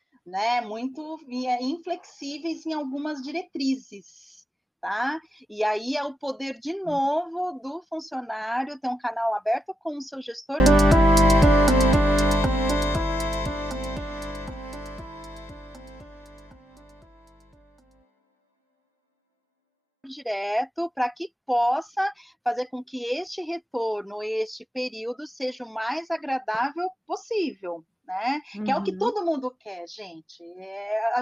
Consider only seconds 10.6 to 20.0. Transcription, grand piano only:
10.66 D4
10.91 E4
11.43 D4
11.68 C4
11.93 D4
12.44 C4
12.70 D4
12.95 E4
13.46 D4
13.71 C4
13.96 D4
14.48 C4
14.73 D4
14.99 E4
15.49 D4
15.75 C4
16.00 D4
16.51 C4
16.76 D4
17.02 E4
17.53 D4
17.78 C4

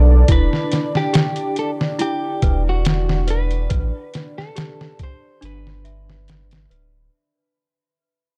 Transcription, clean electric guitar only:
Already playing: A4
0.32 B4
0.97 G4
1.59 A4
2.01 G4
2.69 F#4
3.30 B4
4.38 A4
5.03 C5
5.45 B4

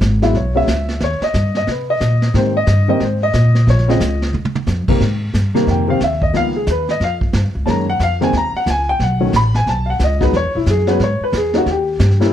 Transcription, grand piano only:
0.22 F#3 G#3 B3 E4 E5
0.37 C#5
0.55 F#3 G#3 B3 C#4 E5
1.04 C#5
1.23 D#5
1.57 D#5
1.71 B4
1.90 D#5
2.34 D#3 G3 A#3 C4 C5
2.57 D#5
2.88 D#3 G3 A#3 C4 D#5
3.04 C5
3.23 D#5
3.70 C#5
3.88 C#3 F3 G#3 C4 D#5
4.89 C3 D#3 G3 A#3
5.55 C3 D#3 G3 A#3
5.71 G5
5.88 C3 D#3 G3 C4 F5
6.04 E5
6.23 D#5
6.33 D#3 F3 A#3 B3 F5
6.56 G#4
6.71 B4
6.91 D#5
7.04 F5
7.66 D#3 G#3 A#3 C#4 A5
7.70 A#5
7.90 F#5
8.03 F5
8.21 D#3 G#3 A#3 C4 G#5
8.37 A#5
8.57 F#5
8.70 G#5
8.89 G5
9.03 F#5
9.20 D#3 F#3 A3 C#4
9.36 B5
9.56 G#5
9.69 A5
9.86 F5
9.90 F#5
10.04 D#5
10.21 F#3 G#3 B3 D#4 B4
10.37 C#5
10.56 E4
10.70 G#4
10.87 F#3 G#3 B3 C#4 B4
11.04 C#5
11.24 B4
11.37 G#4
11.54 G3 A#3 C#4 D#4 F#4
11.71 G4
12.20 G3 A#3 C#4 E4

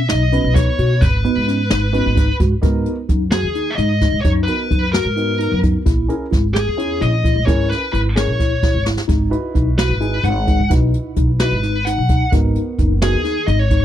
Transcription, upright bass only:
0.10 B1
0.44 B1
0.79 B2
1.02 G#1
1.36 G#2
1.71 G#1
2.06 G#1
2.40 G#2
2.63 G#2
3.09 F#2
3.43 D#2
3.78 G#2
4.12 G#2
4.25 F#2
4.71 F#2
5.05 G#2
5.52 F#2
5.86 A#1
6.32 G#1
6.68 E2
7.01 A#1
7.36 A#2
7.48 G#1
7.93 G#1
8.27 A#1
8.74 G#1
9.09 G#1
9.55 B1
9.89 G#1
10.23 G#1
10.59 G#2
10.71 B1
11.17 B1
11.51 G#1
11.98 B1
12.33 G#1
12.79 F#1
13.13 D#2
13.48 G#1

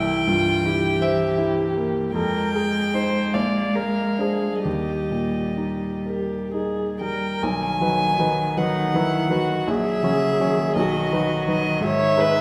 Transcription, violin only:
Already playing: G5
1.02 E5
2.14 G5
3.34 F5
4.63 D#5
7.00 G5
7.42 G#5
8.57 F#5
9.68 E5
10.76 D#5
11.48 D#5
11.84 E5

